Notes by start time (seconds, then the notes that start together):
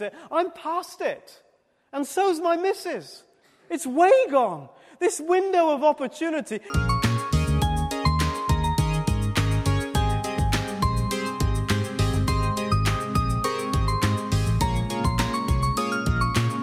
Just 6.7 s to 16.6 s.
6.74 A#1 C#4 G#4 A#4 F5, kick, closed hi-hat
6.89 C#6, shaker
7.03 A#2 C#4 G#4 A#4 G#5, snare, clap, closed hi-hat, shaker
7.18 shaker
7.32 D#2 C#4 G#4 A#4 D#5, open hi-hat
7.47 D2, shaker
7.62 D#2 G#5, kick, closed hi-hat, shaker
7.77 shaker
7.91 C#4 G#4 A#4 D#5, closed hi-hat, shaker
8.05 D#2 C6, shaker
8.20 C#4 G#4 A#4 D#5, snare, clap, closed hi-hat, shaker
8.35 shaker
8.49 D#2 C#4 G#4 A#4 D#5 A#5, kick, closed hi-hat
8.64 A#5, shaker
8.78 D#3 C#4 G#4 A#4 D#5, kick, closed hi-hat, shaker
8.93 shaker
9.07 G#2 C#4 G#4 A#4 D#5, kick, closed hi-hat, shaker
9.22 shaker
9.36 G#1 C#4 G#4 A#4 D#5, snare, clap, closed hi-hat, shaker
9.51 shaker
9.66 G1 C#4 G#4 A#4 C#5, closed hi-hat, shaker
9.80 shaker
9.95 G#1 G3 G#3 C4 G4 G#4 D#5 G#5, kick, closed hi-hat, shaker
10.10 shaker
10.24 C4 G4 G#4 D#5, closed hi-hat, shaker
10.38 G#1, kick, shaker
10.53 C4 G4 G#4 D#5, snare, clap, closed hi-hat, shaker
10.68 shaker
10.82 A#1 C4 G4 G#4 D#5 C6, kick, closed hi-hat, shaker
10.97 shaker
11.11 C4 G4 G#4 C5, closed hi-hat, shaker
11.26 shaker
11.40 G#1 C4 G4 G#4 D#5, kick, closed hi-hat
11.55 shaker
11.69 G#2 C4 G4 G#4 C5, snare, clap, closed hi-hat, shaker
11.84 shaker
11.99 G#1 C4 G4 G#4 D#5, open hi-hat
12.13 G1, shaker
12.27 G#1 C4 G4 G#4 D#5 C6, kick, closed hi-hat, shaker
12.43 shaker
12.57 C4 G4 G#4 D#5, closed hi-hat, shaker
12.71 G#1 D#6, shaker
12.86 C4 G4 G#4 D#5, snare, clap, closed hi-hat, shaker
13.01 shaker
13.15 A#1 C4 G4 G#4 D#5 D#6, kick, closed hi-hat, shaker
13.30 shaker
13.44 C4 G4 G#4 A#4 C#6, closed hi-hat, shaker
13.59 shaker
13.73 G#1 C4 G4 G#4 D#5, kick, closed hi-hat
13.88 C6, shaker
14.02 G#2 C4 G4 G#4 D#5, snare, clap, closed hi-hat, shaker
14.17 shaker
14.32 G#1 C4 G4 G#4 D#5, open hi-hat
14.46 A1, shaker
14.61 A#1 A#3 C#4 F4 G#4 C#5 A#5, kick, closed hi-hat, shaker
14.76 shaker
14.90 A#3 F4 G#4 C#5, closed hi-hat, shaker
15.04 A#1 C6, kick, shaker
15.19 A#3 F4 G#4 C#5 A#5, snare, clap, closed hi-hat, shaker
15.34 C#6, shaker
15.48 C2 A#3 F4 G#4 C#5, kick, closed hi-hat, shaker
15.63 C#6, shaker
15.77 A#3 F4 G#4 C#5 D#6, closed hi-hat, shaker
15.92 F6, shaker
16.06 A#1 A#3 F4 G#4 D#5, kick, closed hi-hat
16.21 C#6, shaker
16.35 A#2 A#3 F4 G#4 C#5, snare, clap, closed hi-hat, shaker
16.50 shaker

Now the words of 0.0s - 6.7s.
it, I'm past it, and so's my missus. It's way gone. This window of opportunity